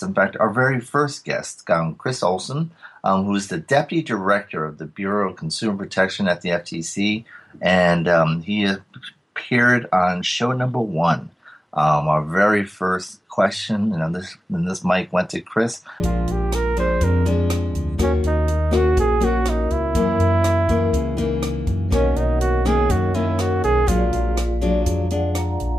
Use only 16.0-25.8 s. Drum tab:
HH |xxxxxxxx|xxxxxxxx|xxxxxxxx|xxxxxxxx|
SD |--r---r-|r--r--r-|--r---r-|r--r--r-|
BD |o---o---|o---o---|o--oo--o|o---o---|

HH |xxxxxxxx|
SD |--r---r-|
BD |o---o---|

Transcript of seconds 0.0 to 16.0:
In fact, our very first guest, um, Chris Olsen, um, who is the deputy director of the Bureau of Consumer Protection at the FTC, and um, he appeared on show number one. Um, our very first question, and this and this mic went to Chris,